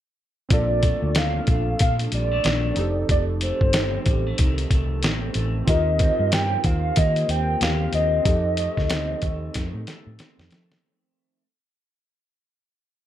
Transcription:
0.49 fingered electric bass A#1, clean electric guitar A#2, synth keys C4 D4 F4, soft synth lead D5, kick, closed hi-hat
0.54 synth keys A4
0.83 clean electric guitar A3, kick, closed hi-hat
1.02 fingered electric bass D2
1.15 clean electric guitar D4, soft synth lead F5, snare, closed hi-hat
1.47 fingered electric bass A#1, clean electric guitar A3, kick, closed hi-hat
1.79 fingered electric bass A#2, clean electric guitar F3, soft synth lead F5, kick, closed hi-hat
1.99 closed hi-hat
2.12 fingered electric bass A#1, clean electric guitar G3, soft synth lead D5, closed hi-hat
2.31 clean electric guitar A3
2.44 fingered electric bass A#1, clean electric guitar D4, snare, closed hi-hat
2.74 fingered electric bass F1, clean electric guitar F2, synth keys C4 D#4 G4, closed hi-hat
2.80 synth keys A4
3.09 fingered electric bass F1, clean electric guitar F2, soft synth lead D5, kick, closed hi-hat
3.41 clean electric guitar A3, soft synth lead C5, closed hi-hat
3.61 fingered electric bass G1, kick
3.73 clean electric guitar C4, snare, closed hi-hat
4.06 fingered electric bass A1, clean electric guitar G3, kick, closed hi-hat
4.27 clean electric guitar A3
4.38 fingered electric bass C2, clean electric guitar D#3, kick, closed hi-hat
4.58 closed hi-hat
4.71 fingered electric bass C2, clean electric guitar A3, kick, closed hi-hat
5.03 fingered electric bass A1, clean electric guitar C4, snare, closed hi-hat
5.34 fingered electric bass A1, clean electric guitar A3, closed hi-hat
5.65 fingered electric bass D#2, clean electric guitar D#3, synth keys C4 F4 G4, soft synth lead D#5, kick, closed hi-hat
5.70 synth keys A#4
5.99 clean electric guitar C4, kick, closed hi-hat
6.19 fingered electric bass G2
6.32 clean electric guitar G4, soft synth lead G5, snare, closed hi-hat
6.64 fingered electric bass D#2, clean electric guitar C4, soft synth lead F5, kick, closed hi-hat
6.96 fingered electric bass D#3, clean electric guitar A#3, soft synth lead D#5, kick, closed hi-hat
7.16 closed hi-hat
7.28 fingered electric bass D#2, clean electric guitar C4, soft synth lead G5, closed hi-hat
7.61 fingered electric bass D#2, clean electric guitar G4, soft synth lead F5, snare, closed hi-hat
7.93 fingered electric bass D#2, clean electric guitar C4, soft synth lead D#5, closed hi-hat
8.23 fingered electric bass F2, clean electric guitar F2, synth keys C4 D#4 G4, kick, closed hi-hat
8.28 synth keys A4
8.57 clean electric guitar A3, closed hi-hat
8.77 fingered electric bass D2, kick, snare
8.90 clean electric guitar C4, snare, closed hi-hat
9.22 fingered electric bass D#2, clean electric guitar A3, kick, closed hi-hat
9.54 fingered electric bass F2, clean electric guitar D#3, kick, snare, closed hi-hat
9.74 fingered electric bass A2
9.87 clean electric guitar A3, snare, closed hi-hat
10.07 fingered electric bass A2
10.19 clean electric guitar C4, snare, closed hi-hat
10.38 fingered electric bass F2, snare
10.51 fingered electric bass F3, clean electric guitar A3, snare, closed hi-hat
10.72 snare

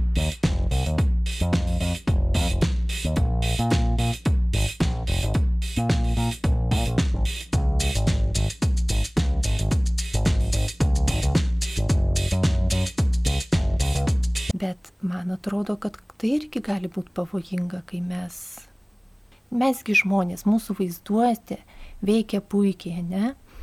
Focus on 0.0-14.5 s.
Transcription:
0.15 picked electric bass D#2, open hi-hat
0.32 closed hi-hat
0.43 picked electric bass F1, kick, snare, closed hi-hat
0.71 picked electric bass C2, open hi-hat
0.86 picked electric bass D#2, closed hi-hat
0.98 kick, closed hi-hat
1.26 open hi-hat
1.40 picked electric bass F2, closed hi-hat
1.53 kick, snare, closed hi-hat
1.67 open hi-hat
1.80 picked electric bass F2, open hi-hat
1.95 closed hi-hat
2.07 picked electric bass F1, kick, closed hi-hat
2.34 picked electric bass F2, kick, open hi-hat
2.50 picked electric bass F1, closed hi-hat
2.61 kick, snare, closed hi-hat
2.89 open hi-hat
3.04 picked electric bass D#2, closed hi-hat
3.16 picked electric bass A#1, kick, closed hi-hat
3.42 open hi-hat
3.59 picked electric bass A#2, closed hi-hat
3.70 kick, snare, closed hi-hat
3.98 picked electric bass A#2, open hi-hat
4.13 closed hi-hat
4.25 kick, closed hi-hat
4.53 picked electric bass G#1, open hi-hat
4.69 closed hi-hat
4.80 picked electric bass A#1, kick, snare, closed hi-hat
5.07 picked electric bass F1, open hi-hat
5.23 picked electric bass G#1, closed hi-hat
5.34 kick, closed hi-hat
5.62 open hi-hat
5.76 picked electric bass A#2, closed hi-hat
5.89 kick, snare, closed hi-hat
6.04 open hi-hat
6.17 picked electric bass A#2, open hi-hat
6.31 closed hi-hat
6.44 picked electric bass A#1, kick, closed hi-hat
6.71 picked electric bass A#2, kick, open hi-hat
6.86 picked electric bass A#1, closed hi-hat
6.98 kick, snare, closed hi-hat
7.14 picked electric bass G#1
7.25 open hi-hat
7.41 closed hi-hat
7.53 picked electric bass C#2, kick, closed hi-hat, shaker
7.80 open hi-hat, shaker
7.95 picked electric bass G#1, closed hi-hat, shaker
8.07 kick, snare, closed hi-hat, shaker
8.35 picked electric bass G#1, open hi-hat, shaker
8.50 closed hi-hat, shaker
8.62 kick, closed hi-hat, shaker
8.77 shaker
8.89 picked electric bass G#1, open hi-hat, shaker
9.04 closed hi-hat, shaker
9.17 picked electric bass C#2, kick, snare, closed hi-hat, shaker
9.43 picked electric bass G#1, open hi-hat, shaker
9.59 picked electric bass G#1, closed hi-hat, shaker
9.71 kick, closed hi-hat, shaker
9.86 shaker
9.98 open hi-hat, shaker
10.14 picked electric bass G#1, closed hi-hat, shaker
10.25 kick, snare, closed hi-hat, shaker
10.40 open hi-hat
10.53 picked electric bass G#1, open hi-hat, shaker
10.68 closed hi-hat, shaker
10.80 picked electric bass C#2, kick, closed hi-hat, shaker
10.95 shaker
11.08 picked electric bass G#1, kick, open hi-hat, shaker
11.22 picked electric bass C#2, closed hi-hat, shaker
11.35 kick, snare, closed hi-hat, shaker
11.62 open hi-hat, shaker
11.76 picked electric bass G#1, closed hi-hat, shaker
11.89 picked electric bass F#1, kick, closed hi-hat, shaker
12.16 open hi-hat, shaker
12.31 picked electric bass F#2, closed hi-hat, shaker
12.43 kick, snare, closed hi-hat, shaker
12.70 picked electric bass F#2, open hi-hat, shaker
12.86 closed hi-hat, shaker
12.98 kick, closed hi-hat, shaker
13.13 shaker
13.25 picked electric bass C#2, open hi-hat, shaker
13.40 closed hi-hat, shaker
13.52 picked electric bass F#1, kick, snare, closed hi-hat, shaker
13.80 picked electric bass C#2, open hi-hat, shaker
13.95 picked electric bass C#2, closed hi-hat, shaker
14.07 kick, closed hi-hat, shaker
14.23 shaker
14.35 open hi-hat, shaker

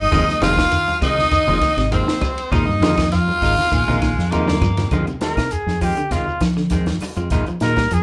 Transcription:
Already playing: tenor saxophone D#4, trumpet D#5
0.00 shekere
0.11 fingered electric bass F1, tine electric piano C3 F3 A#3 D#4, clean electric guitar D#3 G#3 C4 F4, kick, snare, ride bell, high conga, low conga, claves, shekere
0.27 muted clean electric guitar stroke, snare, high conga, shekere
0.41 fingered electric bass F1, clean electric guitar C3 D#3 G#3 C4 F4, tenor saxophone F4, snare, ride bell, high conga, shekere
0.47 trumpet F5
0.57 muted clean electric guitar stroke, kick, snare, claves, shekere
0.72 clean electric guitar D#3, ride bell, high conga, shekere
0.87 muted clean electric guitar stroke, high conga, shekere
1.01 fingered electric bass C2, clean electric guitar C3 D#3 G#3 C4 F4, tenor saxophone D#4, trumpet D#5, kick, snare, ride bell, claves, shekere
1.17 muted clean electric guitar stroke, snare, low conga, shekere
1.31 clean electric guitar D#3, muted clean electric guitar stroke, kick, ride bell, high conga, shekere
1.47 fingered electric bass F1, tine electric piano C3 F3 A#3 D#4, clean electric guitar D#3 F3 G#3 C4 F4, low conga, shekere
1.61 clean electric guitar D#3, muted clean electric guitar stroke, kick, snare, ride bell, claves, shekere
1.77 fingered electric bass G#1, clean electric guitar C3, snare, ride bell, shekere
1.91 tine electric piano C3 F3 A#3 D#4, clean electric guitar D#3 G#3 C4 F4, tenor saxophone C4, trumpet C5, ride bell, high conga, shekere
2.07 muted clean electric guitar stroke, snare, shekere
2.21 muted clean electric guitar stroke, kick, ride bell, high conga, claves, shekere
2.38 ride bell, shekere
2.51 fingered electric bass A#1, tine electric piano C3 F3 A#3 D#4, clean electric guitar D#3 G#3 D#4 F4, tenor saxophone D#4, trumpet D#5, kick, ride bell, high conga, low conga, claves, shekere
2.67 fingered electric bass G2, muted clean electric guitar stroke, high conga, shekere
2.81 fingered electric bass F2, clean electric guitar D3 D#3 G#3 D#4 F4, snare, ride bell, high conga
2.85 shekere
2.97 clean electric guitar D#3, muted clean electric guitar stroke, kick, snare, ride bell, claves, shekere
3.12 clean electric guitar F3, tenor saxophone F4, trumpet F5, snare, ride bell, high conga, shekere
3.28 muted clean electric guitar stroke, high conga, shekere
3.42 fingered electric bass G#1, clean electric guitar D#3 G#3 D#4 F4, kick, open hi-hat, claves, shekere
3.57 muted clean electric guitar stroke, snare, low conga, shekere
3.72 fingered electric bass A#1, clean electric guitar D#3, baritone saxophone G#3, muted clean electric guitar stroke, kick, ride bell, shekere
3.87 fingered electric bass A#1, tine electric piano C3 F3 A#3 D#4, clean electric guitar D#3 G#3 D#4 F4, low conga, shekere
4.02 fingered electric bass A#1, clean electric guitar D#3, muted clean electric guitar stroke, kick, snare, ride bell, claves, shekere
4.18 fingered electric bass F2, snare, shekere
4.31 tine electric piano C3 F3 A#3 F4, clean electric guitar D#3 G#3 D#4 F4, baritone saxophone A#3, ride bell, high conga, shekere
4.48 clean electric guitar D3, muted clean electric guitar stroke, snare, high conga, shekere
4.61 fingered electric bass G2, clean electric guitar F3, muted clean electric guitar stroke, kick, ride bell, low conga, claves, shekere
4.77 snare, ride bell, low conga, shekere
4.91 fingered electric bass F2, clean electric guitar D3 D#3 G#3 C4 F4, kick, closed hi-hat, high conga, low conga, claves, shekere
5.07 clean electric guitar C3, muted clean electric guitar stroke, closed hi-hat, high conga, shekere
5.21 clean electric guitar D#3 G#3 C4 F4, trumpet A#4, muted fingered electric bass stroke, snare, closed hi-hat, high conga, shekere
5.37 fingered electric bass C2, muted clean electric guitar stroke, kick, snare, closed hi-hat, claves, shekere
5.51 trumpet G#4, muted clean electric guitar stroke, closed hi-hat, high conga, shekere
5.66 fingered electric bass F2, snare, high conga, shekere
5.81 clean electric guitar D#3 F3 G#3 C4 F4, trumpet G4, kick, open hi-hat, claves, shekere
5.97 clean electric guitar D3, muted clean electric guitar stroke, closed hi-hat, shekere
6.11 fingered electric bass C2, clean electric guitar C3 D#3 G#3 C4 F4, trumpet F4, snare, closed hi-hat, shekere
6.28 muted clean electric guitar stroke, low conga, shekere
6.41 fingered electric bass F3, muted clean electric guitar stroke, kick, snare, closed hi-hat, claves, shekere
6.57 clean electric guitar D3, snare, shekere
6.70 clean electric guitar D#3 G#3 C4, muted clean electric guitar stroke, kick, snare, closed hi-hat, high conga, shekere
6.86 fingered electric bass F2, muted clean electric guitar stroke, snare, closed hi-hat, high conga, shekere
7.00 muted fingered electric bass stroke, muted clean electric guitar stroke, open hi-hat, high conga, claves, shekere
7.16 fingered electric bass F2, clean electric guitar F3 G#3 C4 F4, closed hi-hat, shekere
7.30 fingered electric bass A#1, clean electric guitar D#3 G#3 D#4 F4, kick, snare, closed hi-hat, high conga, low conga, claves, shekere
7.46 clean electric guitar F3, muted fingered electric bass stroke, muted clean electric guitar stroke, closed hi-hat, shekere
7.60 fingered electric bass A#2, clean electric guitar D#3 G#3 D#4 F4, trumpet A#4, snare, closed hi-hat, high conga, shekere
7.76 clean electric guitar G3, muted clean electric guitar stroke, kick, snare, closed hi-hat, claves, shekere
7.91 fingered electric bass F2, clean electric guitar F3, trumpet G#4, muted clean electric guitar stroke, closed hi-hat, shekere

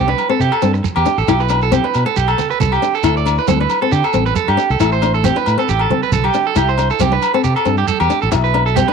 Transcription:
Already playing: fingered electric bass C2
0.08 nylon-string guitar D4, clean electric guitar B4
0.18 muted conga, low agogo, shekere
0.29 nylon-string guitar C4, clean electric guitar A4
0.40 fingered electric bass C3, clean electric guitar G4, muted conga, shekere
0.52 clean electric guitar A4, low agogo, shekere
0.62 fingered electric bass G2, nylon-string guitar C4, muted conga, high conga, shekere
0.74 muted clean electric guitar stroke, shekere
0.84 muted clean electric guitar stroke, high conga, shekere
0.96 fingered electric bass E2, clean electric guitar G4, low agogo, shekere
1.05 nylon-string guitar D4, shekere
1.18 fingered electric bass A1, clean electric guitar A4, shekere
1.28 fingered electric bass B1, nylon-string guitar E4, clean electric guitar G4, muted conga, low agogo, shekere
1.40 clean electric guitar B4, shekere
1.49 nylon-string guitar D4, low agogo, shekere
1.61 clean electric guitar A4, shekere
1.72 nylon-string guitar C4, clean electric guitar G4, high conga, shekere
1.84 nylon-string guitar D4, clean electric guitar B4
1.94 fingered electric bass B2, muted conga, low agogo, shekere
2.06 clean electric guitar A4, muted nylon-string guitar stroke
2.16 fingered electric bass B1, clean electric guitar G4, muted conga, shekere
2.28 clean electric guitar A4, low agogo, shekere
2.38 nylon-string guitar B3, muted conga, low conga, shekere
2.50 clean electric guitar B4, shekere
2.60 fingered electric bass C2, clean electric guitar A4, high conga, low conga, shekere
2.72 clean electric guitar G4, low agogo, shekere
2.82 nylon-string guitar D4, shekere
2.94 clean electric guitar A4, shekere
3.03 fingered electric bass D2, nylon-string guitar E4, clean electric guitar A4, muted conga, low agogo, shekere
3.17 clean electric guitar D5, shekere
3.26 nylon-string guitar D4, low agogo, shekere
3.38 clean electric guitar B4, shekere
3.48 fingered electric bass D2, nylon-string guitar C4, clean electric guitar A4, high conga, shekere
3.60 nylon-string guitar D4, clean electric guitar B4
3.69 muted conga, low agogo, shekere
3.82 nylon-string guitar C4, clean electric guitar A4
3.92 fingered electric bass D3, clean electric guitar G4, shekere
4.04 clean electric guitar A4, low agogo, shekere
4.13 fingered electric bass A1, nylon-string guitar C4, muted conga, high conga, shekere
4.26 clean electric guitar B4, shekere
4.35 clean electric guitar A4, high conga, shekere
4.48 fingered electric bass G2, clean electric guitar G4, low agogo, shekere
4.57 nylon-string guitar D4, shekere
4.70 fingered electric bass C2, clean electric guitar A4, shekere
4.80 fingered electric bass A1, nylon-string guitar E4, clean electric guitar A4, muted conga, low agogo, shekere
4.92 clean electric guitar C5, shekere
5.02 nylon-string guitar D4, low agogo, shekere
5.14 clean electric guitar A4, shekere
5.24 nylon-string guitar C4, clean electric guitar G4, high conga, shekere
5.36 nylon-string guitar D4, clean electric guitar B4, shekere
5.46 fingered electric bass A2, muted conga, low agogo, shekere
5.58 nylon-string guitar C4, clean electric guitar A4, shekere
5.68 fingered electric bass A1, clean electric guitar G4, muted conga, shekere
5.79 clean electric guitar A4, low agogo
5.90 nylon-string guitar C4, muted conga, high conga, low conga
6.03 clean electric guitar B4, shekere
6.12 fingered electric bass B1, clean electric guitar A4, high conga, low conga, shekere
6.24 clean electric guitar G4, low agogo
6.34 nylon-string guitar D4, shekere
6.47 clean electric guitar A4
6.56 fingered electric bass C2, nylon-string guitar E4, clean electric guitar G4, muted conga, low agogo, shekere
6.69 clean electric guitar C5, shekere
6.78 nylon-string guitar D4, low agogo, shekere
6.90 clean electric guitar A4, shekere
6.99 fingered electric bass C2, nylon-string guitar C4, clean electric guitar G4, high conga, shekere
7.12 nylon-string guitar D4, clean electric guitar B4
7.22 low agogo, shekere
7.34 nylon-string guitar C4, clean electric guitar A4
7.44 fingered electric bass C3, clean electric guitar G4, shekere
7.56 clean electric guitar A4, low agogo, shekere
7.65 fingered electric bass G2, nylon-string guitar C4, muted conga, high conga, shekere
7.77 clean electric guitar G4, shekere
7.87 clean electric guitar A4, high conga, shekere
8.00 fingered electric bass E2, clean electric guitar G4, low agogo, shekere
8.10 nylon-string guitar D4, shekere
8.22 fingered electric bass A1, clean electric guitar A4, shekere
8.32 fingered electric bass B1, nylon-string guitar E4, muted clean electric guitar stroke, low agogo, shekere
8.44 clean electric guitar B4, shekere
8.54 nylon-string guitar D4, low agogo
8.66 clean electric guitar A4, shekere
8.76 nylon-string guitar C4, clean electric guitar G4, high conga, shekere
8.88 nylon-string guitar D4, clean electric guitar B4

